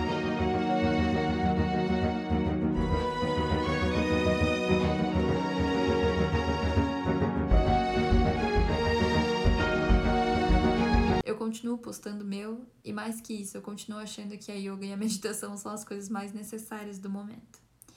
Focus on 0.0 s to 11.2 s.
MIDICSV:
0, 0, Header, 1, 8, 480
1, 0, Start_track
1, 0, Tempo, 594059
1, 313, Time_signature, 4, 2, 24, 8
1, 9057, End_track
2, 0, Start_track
2, 0, Title_t, "Violin section"
2, 0, Program_c, 0, 48
2, 77, Note_on_c, 0, 75, 53
2, 314, Note_on_c, 0, 78, 66
2, 315, Note_off_c, 0, 75, 0
2, 1268, Note_off_c, 0, 78, 0
2, 1278, Note_on_c, 0, 78, 58
2, 1981, Note_off_c, 0, 78, 0
2, 2231, Note_on_c, 0, 83, 65
2, 2919, Note_off_c, 0, 83, 0
2, 2944, Note_on_c, 0, 85, 62
2, 3189, Note_off_c, 0, 85, 0
2, 3194, Note_on_c, 0, 87, 68
2, 3911, Note_on_c, 0, 78, 59
2, 3913, Note_off_c, 0, 87, 0
2, 4151, Note_on_c, 0, 82, 71
2, 4152, Note_off_c, 0, 78, 0
2, 5093, Note_off_c, 0, 82, 0
2, 5109, Note_on_c, 0, 82, 64
2, 5816, Note_off_c, 0, 82, 0
2, 6061, Note_on_c, 0, 78, 75
2, 6755, Note_off_c, 0, 78, 0
2, 6788, Note_on_c, 0, 80, 72
2, 7028, Note_on_c, 0, 82, 86
2, 7030, Note_off_c, 0, 80, 0
2, 7736, Note_off_c, 0, 82, 0
2, 7759, Note_on_c, 0, 75, 75
2, 7996, Note_off_c, 0, 75, 0
2, 8002, Note_on_c, 0, 78, 84
2, 8718, Note_off_c, 0, 78, 0
2, 8718, Note_on_c, 0, 80, 88
2, 8956, Note_off_c, 0, 80, 0
2, 8962, Note_on_c, 0, 82, 92
2, 9057, Note_off_c, 0, 82, 0
2, 9057, End_track
3, 0, Start_track
3, 0, Title_t, "Felt piano"
3, 0, Program_c, 1, 0
3, 0, Control_c, 1, 64, 127
3, 0, Note_on_c, 1, 66, 28
3, 0, Note_on_c, 1, 78, 33
3, 522, Note_off_c, 1, 78, 0
3, 523, Note_off_c, 1, 66, 0
3, 559, Note_on_c, 1, 73, 35
3, 1963, Note_off_c, 1, 73, 0
3, 2249, Control_c, 1, 64, 0
3, 2381, Control_c, 1, 64, 127
3, 3444, Note_on_c, 1, 75, 33
3, 4169, Control_c, 1, 64, 0
3, 4310, Control_c, 1, 64, 127
3, 4846, Note_off_c, 1, 75, 0
3, 6089, Control_c, 1, 64, 0
3, 6089, Note_on_c, 1, 75, 50
3, 6216, Control_c, 1, 64, 127
3, 7488, Note_off_c, 1, 75, 0
3, 7753, Note_on_c, 1, 66, 39
3, 7757, Note_on_c, 1, 89, 60
3, 8952, Note_off_c, 1, 66, 0
3, 8964, Note_on_c, 1, 66, 41
3, 8968, Note_on_c, 1, 78, 51
3, 9057, Note_off_c, 1, 66, 0
3, 9057, Note_off_c, 1, 78, 0
3, 9057, Note_off_c, 1, 89, 0
3, 9057, End_track
4, 0, Start_track
4, 0, Title_t, "Violin section"
4, 0, Program_c, 2, 48
4, 66, Note_on_c, 2, 63, 48
4, 305, Note_on_c, 2, 66, 57
4, 309, Note_off_c, 2, 63, 0
4, 1253, Note_off_c, 2, 66, 0
4, 1263, Note_on_c, 2, 66, 51
4, 1973, Note_off_c, 2, 66, 0
4, 2229, Note_on_c, 2, 71, 55
4, 2918, Note_off_c, 2, 71, 0
4, 2953, Note_on_c, 2, 73, 53
4, 3193, Note_off_c, 2, 73, 0
4, 3201, Note_on_c, 2, 75, 64
4, 3903, Note_off_c, 2, 75, 0
4, 3919, Note_on_c, 2, 66, 52
4, 4156, Note_off_c, 2, 66, 0
4, 4158, Note_on_c, 2, 70, 66
4, 5097, Note_off_c, 2, 70, 0
4, 5109, Note_on_c, 2, 70, 57
4, 5816, Note_off_c, 2, 70, 0
4, 6070, Note_on_c, 2, 66, 67
4, 6759, Note_off_c, 2, 66, 0
4, 6784, Note_on_c, 2, 68, 66
4, 7029, Note_off_c, 2, 68, 0
4, 7036, Note_on_c, 2, 70, 82
4, 7752, Note_on_c, 2, 63, 65
4, 7754, Note_off_c, 2, 70, 0
4, 7992, Note_off_c, 2, 63, 0
4, 7995, Note_on_c, 2, 66, 77
4, 8700, Note_off_c, 2, 66, 0
4, 8709, Note_on_c, 2, 68, 70
4, 8951, Note_off_c, 2, 68, 0
4, 8954, Note_on_c, 2, 70, 89
4, 9057, Note_off_c, 2, 70, 0
4, 9057, End_track
5, 0, Start_track
5, 0, Title_t, "Ambient pad"
5, 0, Program_c, 3, 92
5, 0, Note_on_c, 3, 54, 55
5, 0, Note_on_c, 3, 63, 56
5, 0, Note_on_c, 3, 66, 58
5, 0, Note_on_c, 3, 70, 58
5, 2203, Note_off_c, 3, 54, 0
5, 2204, Note_off_c, 3, 63, 0
5, 2204, Note_off_c, 3, 66, 0
5, 2205, Note_off_c, 3, 70, 0
5, 2228, Note_on_c, 3, 54, 59
5, 2230, Note_on_c, 3, 63, 56
5, 2230, Note_on_c, 3, 71, 60
5, 2232, Note_on_c, 3, 66, 60
5, 4119, Note_off_c, 3, 63, 0
5, 4152, Note_off_c, 3, 71, 0
5, 4158, Note_on_c, 3, 61, 60
5, 4160, Note_on_c, 3, 73, 60
5, 6038, Note_off_c, 3, 54, 0
5, 6040, Note_off_c, 3, 66, 0
5, 6072, Note_on_c, 3, 66, 63
5, 6074, Note_on_c, 3, 54, 63
5, 6075, Note_off_c, 3, 61, 0
5, 6075, Note_on_c, 3, 70, 63
5, 6076, Note_off_c, 3, 73, 0
5, 6078, Note_on_c, 3, 63, 63
5, 9057, Note_off_c, 3, 54, 0
5, 9057, Note_off_c, 3, 63, 0
5, 9057, Note_off_c, 3, 66, 0
5, 9057, Note_off_c, 3, 70, 0
5, 9057, End_track
6, 0, Start_track
6, 0, Title_t, "Viola section"
6, 0, Program_c, 4, 48
6, 0, Note_on_c, 4, 58, 41
6, 72, Note_on_c, 4, 51, 35
6, 120, Note_off_c, 4, 51, 0
6, 200, Note_on_c, 4, 51, 37
6, 247, Note_off_c, 4, 51, 0
6, 308, Note_on_c, 4, 54, 43
6, 357, Note_off_c, 4, 54, 0
6, 432, Note_on_c, 4, 51, 33
6, 480, Note_off_c, 4, 51, 0
6, 673, Note_on_c, 4, 51, 31
6, 721, Note_off_c, 4, 51, 0
6, 797, Note_on_c, 4, 54, 48
6, 844, Note_off_c, 4, 54, 0
6, 918, Note_on_c, 4, 51, 38
6, 965, Note_off_c, 4, 51, 0
6, 1040, Note_on_c, 4, 51, 36
6, 1087, Note_off_c, 4, 51, 0
6, 1159, Note_on_c, 4, 54, 50
6, 1206, Note_off_c, 4, 54, 0
6, 1280, Note_on_c, 4, 51, 36
6, 1326, Note_off_c, 4, 51, 0
6, 1404, Note_on_c, 4, 51, 33
6, 1450, Note_off_c, 4, 51, 0
6, 1519, Note_on_c, 4, 54, 50
6, 1566, Note_off_c, 4, 54, 0
6, 1643, Note_on_c, 4, 51, 38
6, 1689, Note_off_c, 4, 51, 0
6, 1882, Note_on_c, 4, 54, 46
6, 1929, Note_off_c, 4, 54, 0
6, 2008, Note_on_c, 4, 51, 38
6, 2053, Note_off_c, 4, 51, 0
6, 2128, Note_on_c, 4, 51, 42
6, 2173, Note_off_c, 4, 51, 0
6, 2197, Note_off_c, 4, 58, 0
6, 2234, Note_on_c, 4, 59, 45
6, 2236, Note_on_c, 4, 54, 45
6, 2283, Note_off_c, 4, 54, 0
6, 2361, Note_on_c, 4, 51, 34
6, 2408, Note_off_c, 4, 51, 0
6, 2605, Note_on_c, 4, 51, 34
6, 2651, Note_off_c, 4, 51, 0
6, 2719, Note_on_c, 4, 54, 47
6, 2766, Note_off_c, 4, 54, 0
6, 2843, Note_on_c, 4, 51, 40
6, 2889, Note_off_c, 4, 51, 0
6, 2955, Note_on_c, 4, 51, 38
6, 3002, Note_off_c, 4, 51, 0
6, 3076, Note_on_c, 4, 54, 53
6, 3123, Note_off_c, 4, 54, 0
6, 3197, Note_on_c, 4, 51, 44
6, 3244, Note_off_c, 4, 51, 0
6, 3323, Note_on_c, 4, 51, 39
6, 3369, Note_off_c, 4, 51, 0
6, 3435, Note_on_c, 4, 54, 51
6, 3483, Note_off_c, 4, 54, 0
6, 3552, Note_on_c, 4, 51, 42
6, 3600, Note_off_c, 4, 51, 0
6, 3785, Note_on_c, 4, 54, 54
6, 3835, Note_off_c, 4, 54, 0
6, 3898, Note_on_c, 4, 51, 39
6, 3949, Note_off_c, 4, 51, 0
6, 4022, Note_on_c, 4, 51, 48
6, 4072, Note_off_c, 4, 51, 0
6, 4140, Note_on_c, 4, 54, 47
6, 4146, Note_on_c, 4, 61, 51
6, 4153, Note_off_c, 4, 59, 0
6, 4191, Note_off_c, 4, 54, 0
6, 4267, Note_on_c, 4, 49, 36
6, 4316, Note_off_c, 4, 49, 0
6, 4510, Note_on_c, 4, 49, 35
6, 4558, Note_off_c, 4, 49, 0
6, 4625, Note_on_c, 4, 54, 52
6, 4675, Note_off_c, 4, 54, 0
6, 4755, Note_on_c, 4, 49, 40
6, 4802, Note_off_c, 4, 49, 0
6, 4872, Note_on_c, 4, 49, 43
6, 4920, Note_off_c, 4, 49, 0
6, 4994, Note_on_c, 4, 54, 50
6, 5041, Note_off_c, 4, 54, 0
6, 5114, Note_on_c, 4, 49, 48
6, 5162, Note_off_c, 4, 49, 0
6, 5228, Note_on_c, 4, 49, 41
6, 5277, Note_off_c, 4, 49, 0
6, 5350, Note_on_c, 4, 54, 58
6, 5399, Note_off_c, 4, 54, 0
6, 5465, Note_on_c, 4, 49, 45
6, 5515, Note_off_c, 4, 49, 0
6, 5703, Note_on_c, 4, 54, 58
6, 5753, Note_off_c, 4, 54, 0
6, 5825, Note_on_c, 4, 49, 51
6, 5875, Note_off_c, 4, 49, 0
6, 5942, Note_on_c, 4, 49, 51
6, 5992, Note_off_c, 4, 49, 0
6, 6037, Note_off_c, 4, 61, 0
6, 6063, Note_on_c, 4, 58, 48
6, 6065, Note_on_c, 4, 54, 61
6, 6114, Note_off_c, 4, 54, 0
6, 6187, Note_on_c, 4, 51, 40
6, 6236, Note_off_c, 4, 51, 0
6, 6421, Note_on_c, 4, 51, 43
6, 6471, Note_off_c, 4, 51, 0
6, 6536, Note_on_c, 4, 54, 60
6, 6588, Note_off_c, 4, 54, 0
6, 6670, Note_on_c, 4, 51, 47
6, 6719, Note_off_c, 4, 51, 0
6, 6783, Note_on_c, 4, 51, 43
6, 6833, Note_off_c, 4, 51, 0
6, 6902, Note_on_c, 4, 54, 63
6, 6952, Note_off_c, 4, 54, 0
6, 7019, Note_on_c, 4, 51, 54
6, 7070, Note_off_c, 4, 51, 0
6, 7138, Note_on_c, 4, 51, 46
6, 7189, Note_off_c, 4, 51, 0
6, 7258, Note_on_c, 4, 54, 67
6, 7309, Note_off_c, 4, 54, 0
6, 7378, Note_on_c, 4, 51, 55
6, 7429, Note_off_c, 4, 51, 0
6, 7628, Note_on_c, 4, 54, 59
6, 7677, Note_off_c, 4, 54, 0
6, 7745, Note_on_c, 4, 51, 50
6, 7794, Note_off_c, 4, 51, 0
6, 7872, Note_on_c, 4, 51, 53
6, 7920, Note_off_c, 4, 51, 0
6, 7994, Note_on_c, 4, 54, 65
6, 8042, Note_off_c, 4, 54, 0
6, 8116, Note_on_c, 4, 51, 47
6, 8163, Note_off_c, 4, 51, 0
6, 8354, Note_on_c, 4, 51, 50
6, 8402, Note_off_c, 4, 51, 0
6, 8481, Note_on_c, 4, 54, 67
6, 8528, Note_off_c, 4, 54, 0
6, 8604, Note_on_c, 4, 51, 53
6, 8650, Note_off_c, 4, 51, 0
6, 8726, Note_on_c, 4, 51, 51
6, 8771, Note_off_c, 4, 51, 0
6, 8840, Note_on_c, 4, 54, 65
6, 8886, Note_off_c, 4, 54, 0
6, 8977, Note_on_c, 4, 51, 62
6, 9020, Note_off_c, 4, 51, 0
6, 9057, Note_off_c, 4, 58, 0
6, 9057, End_track
7, 0, Start_track
7, 0, Title_t, "Cello section"
7, 0, Program_c, 5, 48
7, 73, Note_on_c, 5, 39, 34
7, 121, Note_off_c, 5, 39, 0
7, 197, Note_on_c, 5, 39, 34
7, 244, Note_off_c, 5, 39, 0
7, 316, Note_on_c, 5, 39, 46
7, 363, Note_off_c, 5, 39, 0
7, 435, Note_on_c, 5, 39, 33
7, 482, Note_off_c, 5, 39, 0
7, 671, Note_on_c, 5, 39, 35
7, 719, Note_off_c, 5, 39, 0
7, 788, Note_on_c, 5, 39, 52
7, 837, Note_off_c, 5, 39, 0
7, 911, Note_on_c, 5, 39, 36
7, 960, Note_off_c, 5, 39, 0
7, 1030, Note_on_c, 5, 39, 35
7, 1078, Note_off_c, 5, 39, 0
7, 1154, Note_on_c, 5, 39, 52
7, 1202, Note_off_c, 5, 39, 0
7, 1273, Note_on_c, 5, 39, 32
7, 1321, Note_off_c, 5, 39, 0
7, 1396, Note_on_c, 5, 39, 33
7, 1443, Note_off_c, 5, 39, 0
7, 1517, Note_on_c, 5, 39, 51
7, 1564, Note_off_c, 5, 39, 0
7, 1633, Note_on_c, 5, 39, 37
7, 1681, Note_off_c, 5, 39, 0
7, 1866, Note_on_c, 5, 39, 48
7, 1916, Note_off_c, 5, 39, 0
7, 1991, Note_on_c, 5, 39, 38
7, 2039, Note_off_c, 5, 39, 0
7, 2113, Note_on_c, 5, 39, 35
7, 2161, Note_off_c, 5, 39, 0
7, 2232, Note_on_c, 5, 39, 55
7, 2280, Note_off_c, 5, 39, 0
7, 2354, Note_on_c, 5, 39, 37
7, 2402, Note_off_c, 5, 39, 0
7, 2594, Note_on_c, 5, 39, 39
7, 2642, Note_off_c, 5, 39, 0
7, 2718, Note_on_c, 5, 39, 56
7, 2765, Note_off_c, 5, 39, 0
7, 2833, Note_on_c, 5, 39, 38
7, 2881, Note_off_c, 5, 39, 0
7, 2959, Note_on_c, 5, 39, 38
7, 3006, Note_off_c, 5, 39, 0
7, 3077, Note_on_c, 5, 39, 54
7, 3124, Note_off_c, 5, 39, 0
7, 3196, Note_on_c, 5, 39, 36
7, 3244, Note_off_c, 5, 39, 0
7, 3317, Note_on_c, 5, 39, 41
7, 3365, Note_off_c, 5, 39, 0
7, 3433, Note_on_c, 5, 39, 52
7, 3481, Note_off_c, 5, 39, 0
7, 3556, Note_on_c, 5, 39, 37
7, 3603, Note_off_c, 5, 39, 0
7, 3790, Note_on_c, 5, 39, 51
7, 3838, Note_off_c, 5, 39, 0
7, 3909, Note_on_c, 5, 39, 43
7, 3958, Note_off_c, 5, 39, 0
7, 4032, Note_on_c, 5, 39, 39
7, 4080, Note_off_c, 5, 39, 0
7, 4150, Note_on_c, 5, 39, 60
7, 4199, Note_off_c, 5, 39, 0
7, 4274, Note_on_c, 5, 39, 39
7, 4321, Note_off_c, 5, 39, 0
7, 4514, Note_on_c, 5, 39, 40
7, 4562, Note_off_c, 5, 39, 0
7, 4632, Note_on_c, 5, 39, 55
7, 4680, Note_off_c, 5, 39, 0
7, 4749, Note_on_c, 5, 39, 45
7, 4798, Note_off_c, 5, 39, 0
7, 4868, Note_on_c, 5, 39, 43
7, 4917, Note_off_c, 5, 39, 0
7, 4990, Note_on_c, 5, 39, 59
7, 5038, Note_off_c, 5, 39, 0
7, 5111, Note_on_c, 5, 39, 41
7, 5160, Note_off_c, 5, 39, 0
7, 5228, Note_on_c, 5, 39, 39
7, 5277, Note_off_c, 5, 39, 0
7, 5350, Note_on_c, 5, 39, 60
7, 5399, Note_off_c, 5, 39, 0
7, 5466, Note_on_c, 5, 39, 41
7, 5515, Note_off_c, 5, 39, 0
7, 5702, Note_on_c, 5, 39, 59
7, 5752, Note_off_c, 5, 39, 0
7, 5828, Note_on_c, 5, 39, 47
7, 5877, Note_off_c, 5, 39, 0
7, 5949, Note_on_c, 5, 39, 40
7, 5998, Note_off_c, 5, 39, 0
7, 6068, Note_on_c, 5, 39, 63
7, 6117, Note_off_c, 5, 39, 0
7, 6197, Note_on_c, 5, 39, 42
7, 6244, Note_off_c, 5, 39, 0
7, 6433, Note_on_c, 5, 39, 46
7, 6481, Note_off_c, 5, 39, 0
7, 6556, Note_on_c, 5, 39, 65
7, 6603, Note_off_c, 5, 39, 0
7, 6677, Note_on_c, 5, 39, 47
7, 6724, Note_off_c, 5, 39, 0
7, 6793, Note_on_c, 5, 39, 46
7, 6841, Note_off_c, 5, 39, 0
7, 6918, Note_on_c, 5, 39, 64
7, 6965, Note_off_c, 5, 39, 0
7, 7039, Note_on_c, 5, 39, 47
7, 7086, Note_off_c, 5, 39, 0
7, 7159, Note_on_c, 5, 39, 49
7, 7206, Note_off_c, 5, 39, 0
7, 7281, Note_on_c, 5, 39, 65
7, 7327, Note_off_c, 5, 39, 0
7, 7399, Note_on_c, 5, 39, 48
7, 7446, Note_off_c, 5, 39, 0
7, 7644, Note_on_c, 5, 39, 71
7, 7690, Note_off_c, 5, 39, 0
7, 7759, Note_on_c, 5, 39, 52
7, 7806, Note_off_c, 5, 39, 0
7, 7875, Note_on_c, 5, 39, 46
7, 7922, Note_off_c, 5, 39, 0
7, 7996, Note_on_c, 5, 39, 72
7, 8043, Note_off_c, 5, 39, 0
7, 8115, Note_on_c, 5, 39, 51
7, 8163, Note_off_c, 5, 39, 0
7, 8359, Note_on_c, 5, 39, 47
7, 8406, Note_off_c, 5, 39, 0
7, 8473, Note_on_c, 5, 39, 67
7, 8521, Note_off_c, 5, 39, 0
7, 8595, Note_on_c, 5, 39, 53
7, 8642, Note_off_c, 5, 39, 0
7, 8714, Note_on_c, 5, 39, 53
7, 8762, Note_off_c, 5, 39, 0
7, 8830, Note_on_c, 5, 39, 72
7, 8879, Note_off_c, 5, 39, 0
7, 8957, Note_on_c, 5, 39, 53
7, 9005, Note_off_c, 5, 39, 0
7, 9057, End_track
8, 0, Start_track
8, 0, Title_t, "Taiko and cinematic ensemble drums"
8, 2234, Note_on_c, 9, 41, 50
8, 2315, Note_off_c, 9, 41, 0
8, 6069, Note_on_c, 9, 41, 82
8, 6150, Note_off_c, 9, 41, 0
8, 6548, Note_on_c, 9, 41, 65
8, 6629, Note_off_c, 9, 41, 0
8, 6911, Note_on_c, 9, 41, 62
8, 6992, Note_off_c, 9, 41, 0
8, 7632, Note_on_c, 9, 41, 75
8, 7712, Note_off_c, 9, 41, 0
8, 7995, Note_on_c, 9, 41, 83
8, 8076, Note_off_c, 9, 41, 0
8, 8476, Note_on_c, 9, 41, 65
8, 8556, Note_off_c, 9, 41, 0
8, 8833, Note_on_c, 9, 41, 65
8, 8914, Note_off_c, 9, 41, 0
8, 9057, End_track
0, 0, End_of_file